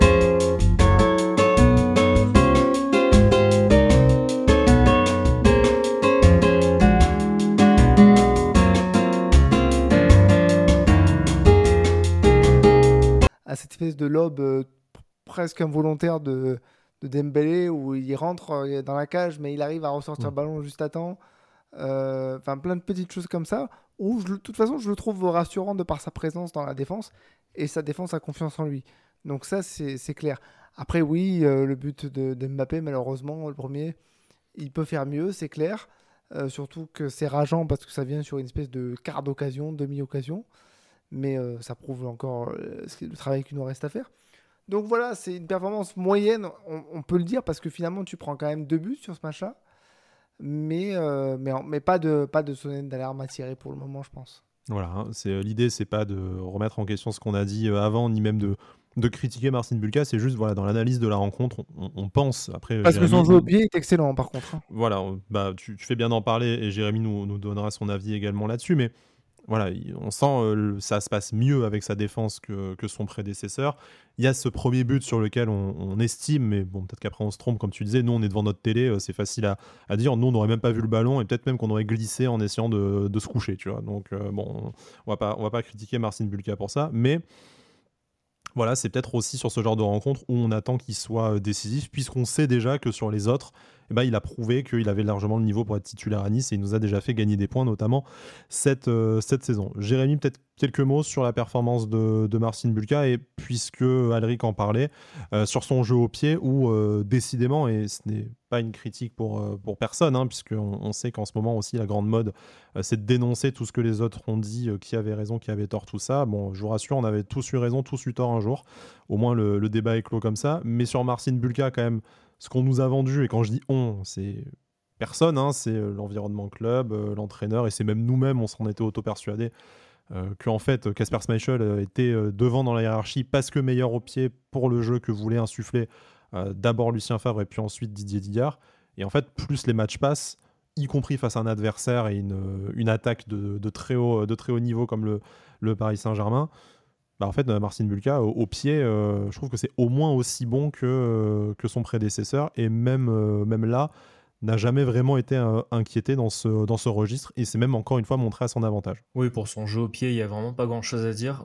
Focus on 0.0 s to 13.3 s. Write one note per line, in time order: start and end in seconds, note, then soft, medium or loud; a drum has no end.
0.00 0.19 F2 medium
0.00 0.77 F3 medium
0.00 0.53 C#4 soft
0.00 0.53 G#4 medium
0.00 0.53 C5 medium
0.00 kick soft
0.00 cross-stick medium
0.00 closed hi-hat soft
0.21 0.57 F2 medium
0.21 closed hi-hat soft
0.40 closed hi-hat soft
0.59 0.77 G1 medium
0.59 closed hi-hat soft
0.79 0.97 F#1 medium
0.79 1.54 F#3 soft
0.79 0.95 E4 soft
0.79 0.95 A4 medium
0.79 0.96 C#5 medium
0.79 kick soft
0.79 cross-stick medium
0.79 closed hi-hat soft
0.99 1.34 E4 medium
0.99 1.34 A4 medium
0.99 1.35 C#5 medium
0.99 closed hi-hat soft
1.18 closed hi-hat soft
1.37 1.92 D#4 medium
1.37 1.93 A4 medium
1.37 1.93 C#5 medium
1.37 cross-stick medium
1.37 closed hi-hat soft
1.57 1.75 B1 medium
1.57 2.33 B3 medium
1.57 kick soft
1.57 closed hi-hat soft
1.77 2.12 F#2 medium
1.77 closed hi-hat soft
1.96 2.22 D#4 medium
1.96 2.22 A4 soft
1.96 2.22 C#5 medium
1.96 cross-stick medium
1.96 closed hi-hat soft
2.15 2.33 G#2 medium
2.15 closed hi-hat soft
2.34 2.53 C#2 loud
2.34 3.10 C#4 medium
2.34 2.73 F4 medium
2.34 2.73 G4 medium
2.34 2.73 C5 medium
2.34 kick medium
2.34 closed hi-hat soft
2.55 cross-stick medium
2.55 closed hi-hat soft
2.74 closed hi-hat soft
2.92 3.28 F4 medium
2.92 3.28 G4 medium
2.92 3.28 C5 medium
2.92 closed hi-hat soft
3.11 3.30 G#1 loud
3.11 3.87 G#3 medium
3.11 kick medium
3.11 cross-stick medium
3.11 closed hi-hat soft
3.31 3.67 G#1 medium
3.31 3.67 F4 medium
3.31 3.67 G4 medium
3.31 3.67 C5 medium
3.31 closed hi-hat soft
3.51 closed hi-hat soft
3.70 3.88 C#2 medium
3.70 4.44 D#4 medium
3.70 4.44 A#4 medium
3.70 4.45 D5 medium
3.70 closed hi-hat soft
3.89 4.07 C2 medium
3.89 4.65 C4 medium
3.89 kick medium
3.89 cross-stick medium
3.89 closed hi-hat soft
4.09 closed hi-hat soft
4.29 closed hi-hat soft
4.48 4.83 D#4 medium
4.48 4.83 A4 medium
4.48 4.84 C#5 medium
4.48 kick medium
4.48 cross-stick medium
4.48 closed hi-hat soft
4.66 4.85 B1 loud
4.66 5.42 B3 medium
4.66 kick medium
4.66 closed hi-hat soft
4.85 5.22 F#2 medium
4.85 5.41 D#4 medium
4.85 5.41 A4 medium
4.85 5.41 C#5 medium
4.85 closed hi-hat soft
5.06 cross-stick medium
5.06 closed hi-hat soft
5.25 5.43 B1 medium
5.25 kick soft
5.25 closed hi-hat soft
5.44 5.63 A#1 medium
5.44 6.20 A#3 medium
5.44 5.99 C#4 soft
5.44 6.00 G#4 medium
5.44 6.00 C5 medium
5.44 kick medium
5.44 closed hi-hat soft
5.64 cross-stick medium
5.64 closed hi-hat soft
5.84 closed hi-hat soft
6.02 6.38 C#4 medium
6.02 6.38 G#4 medium
6.02 6.39 C5 medium
6.02 closed hi-hat soft
6.22 6.40 F2 loud
6.22 6.98 F3 medium
6.22 kick medium
6.22 cross-stick medium
6.22 closed hi-hat soft
6.42 6.78 F2 medium
6.42 6.77 C#4 medium
6.42 6.78 G#4 medium
6.42 6.78 C5 medium
6.42 closed hi-hat soft
6.61 closed hi-hat soft
6.80 6.98 A#1 medium
6.80 7.54 G#3 medium
6.80 7.55 D4 medium
6.80 7.55 F#4 medium
6.80 closed hi-hat soft
7.00 7.18 E2 medium
7.00 7.76 E3 medium
7.00 kick soft
7.00 cross-stick soft
7.00 closed hi-hat soft
7.20 closed hi-hat soft
7.39 closed hi-hat soft
7.58 7.94 G#3 medium
7.58 7.94 D4 medium
7.58 7.94 F#4 medium
7.58 cross-stick medium
7.58 closed hi-hat soft
7.77 7.95 B1 loud
7.77 8.53 B2 medium
7.77 kick soft
7.77 closed hi-hat soft
7.97 8.33 B1 medium
7.97 8.52 G#3 medium
7.97 8.52 D4 medium
7.97 8.52 F#4 medium
7.97 closed hi-hat soft
8.16 cross-stick medium
8.16 closed hi-hat soft
8.36 8.53 E2 medium
8.36 closed hi-hat soft
8.54 8.73 F#2 medium
8.54 9.30 F#3 medium
8.54 8.80 A#3 soft
8.54 8.80 C4 soft
8.54 8.80 F4 medium
8.54 kick medium
8.54 closed hi-hat soft
8.74 cross-stick medium
8.74 closed hi-hat soft
8.93 9.32 A#3 soft
8.93 9.32 C4 medium
8.93 9.32 F4 medium
8.93 closed hi-hat soft
9.12 closed hi-hat soft
9.32 9.50 C#2 loud
9.32 10.08 C#3 medium
9.32 kick medium
9.32 cross-stick soft
9.32 closed hi-hat soft
9.51 9.88 C#2 medium
9.51 9.87 A#3 medium
9.51 9.87 C4 medium
9.51 9.87 F4 medium
9.51 closed hi-hat soft
9.71 closed hi-hat soft
9.90 10.08 F#2 medium
9.90 10.26 F3 medium
9.90 10.26 A#3 medium
9.90 10.27 D4 medium
9.90 closed hi-hat soft
10.09 10.28 G2 medium
10.09 10.86 G2 medium
10.09 kick medium
10.09 cross-stick medium
10.09 closed hi-hat soft
10.29 10.84 F3 medium
10.29 10.84 A#3 soft
10.29 10.85 D4 medium
10.29 closed hi-hat soft
10.49 closed hi-hat soft
10.68 kick medium
10.68 cross-stick medium
10.68 closed hi-hat soft
10.87 11.63 F#2 medium
10.87 11.06 F#2 loud
10.87 11.42 E3 medium
10.87 11.42 A#3 medium
10.87 11.43 D#4 medium
10.87 kick medium
10.87 closed hi-hat soft
11.07 11.43 C#2 medium
11.07 closed hi-hat soft
11.27 cross-stick medium
11.27 closed hi-hat soft
11.45 11.64 F#2 medium
11.45 12.01 A#3 medium
11.45 12.01 D#4 medium
11.45 12.01 G#4 medium
11.45 kick medium
11.45 closed hi-hat soft
11.64 12.20 F2 medium
11.64 12.41 F3 medium
11.64 kick soft
11.64 closed hi-hat soft
11.84 cross-stick medium
11.84 closed hi-hat soft
12.04 closed hi-hat soft
12.23 12.42 C2 medium
12.23 12.59 A#3 medium
12.23 12.59 D#4 medium
12.23 12.60 G#4 medium
12.23 kick soft
12.23 closed hi-hat soft
12.42 12.61 C2 medium
12.42 13.18 C3 medium
12.42 kick soft
12.42 cross-stick soft
12.42 closed hi-hat soft
12.63 13.17 C2 medium
12.63 13.18 A#3 medium
12.63 13.18 D#4 medium
12.63 13.18 G#4 medium
12.63 closed hi-hat soft
12.83 closed hi-hat soft
13.02 kick soft
13.02 closed hi-hat soft
13.21 13.27 D#2 medium
13.21 13.27 D#3 soft
13.21 13.27 C#4 soft
13.21 13.27 G4 soft
13.21 13.27 C5 medium
13.21 kick medium
13.21 cross-stick medium
13.21 closed hi-hat soft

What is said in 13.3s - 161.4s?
à cette espèce de lobe presque involontaire de, de Dembélé où il rentre dans la cage, mais il arrive à ressortir hmm. le ballon juste à temps. Enfin, plein de petites choses comme ça où de toute façon je le trouve rassurant de par sa présence dans la défense et sa défense a confiance en lui. Donc ça c'est clair. Après oui, euh, le but de, Mbappé malheureusement, le premier, il peut faire mieux, c'est clair. Euh, surtout que c'est rageant parce que ça vient sur une espèce de quart d'occasion, demi-occasion. Mais euh, ça prouve encore le travail qu'il nous reste à faire. Donc voilà, c'est une performance moyenne, on, peut le dire, parce que finalement, tu prends quand même deux buts sur ce match-là. Mais, euh, mais, mais, pas de, pas de sonnette d'alarme à tirer pour le moment, je pense. Voilà, hein, c'est l'idée, c'est pas de remettre en question ce qu'on a dit avant, ni même de, de critiquer Marcin Bulka, c'est juste voilà dans l'analyse de la rencontre, on, pense après. Parce que son jeu au pied est excellent par contre. Hein. Voilà, bah tu, fais bien d'en parler et Jérémy nous, nous donnera son avis également là-dessus, mais voilà, on sent euh, ça se passe mieux avec sa défense que, son prédécesseur. Il y a ce premier but sur lequel on, estime, mais bon, peut-être qu'après on se trompe, comme tu disais, nous on est devant notre télé, euh, c'est facile à, dire. Nous on n'aurait même pas vu le ballon et peut-être même qu'on aurait glissé en essayant de, se coucher, tu vois. Donc euh, bon, on va pas, va pas critiquer Marcin Bulka pour ça, mais voilà, c'est peut-être aussi sur ce genre de rencontre où on attend qu'il soit décisif, puisqu'on sait déjà que sur les autres, eh ben, il a prouvé qu'il avait largement le niveau pour être titulaire à Nice et il nous a déjà fait gagner des points, notamment cette, euh, saison. Jérémy, peut-être quelques mots sur la performance de, de Marcin Bulka et puisque Alric en parlait, euh, sur son jeu au pied où euh, décidément, et ce n'est pas une critique pour, pour personne, hein, puisqu'on on sait qu'en ce moment aussi la grande mode, c'est de dénoncer tout ce que les autres ont dit, qui avait raison, qui avait tort, tout ça. Bon, je vous rassure, on avait tous eu raison, tous eu tort un jour. Au moins le, débat est clos comme ça. Mais sur Marcin Bulka, quand même, ce qu'on nous a vendu, et quand je dis on, c'est personne, hein, c'est euh, l'environnement club, euh, l'entraîneur, et c'est même nous-mêmes, on s'en était auto-persuadé, euh, qu'en fait, Casper Schmeichel était devant dans la hiérarchie parce que meilleur au pied pour le jeu que voulait insuffler d'abord Lucien Favre et puis ensuite Didier Digard. Et en fait, plus les matchs passent, y compris face à un adversaire et une, une attaque de, très haut, de très haut niveau comme le, le Paris Saint-Germain, bah, en fait, euh, Marcin Bulka, au, pied, euh, je trouve que c'est au moins aussi bon que, euh, que son prédécesseur. Et même, même là, n'a jamais vraiment été inquiété dans ce, dans ce registre et c'est même encore une fois montré à son avantage. Oui, pour son jeu au pied, il n'y a vraiment pas grand chose à dire.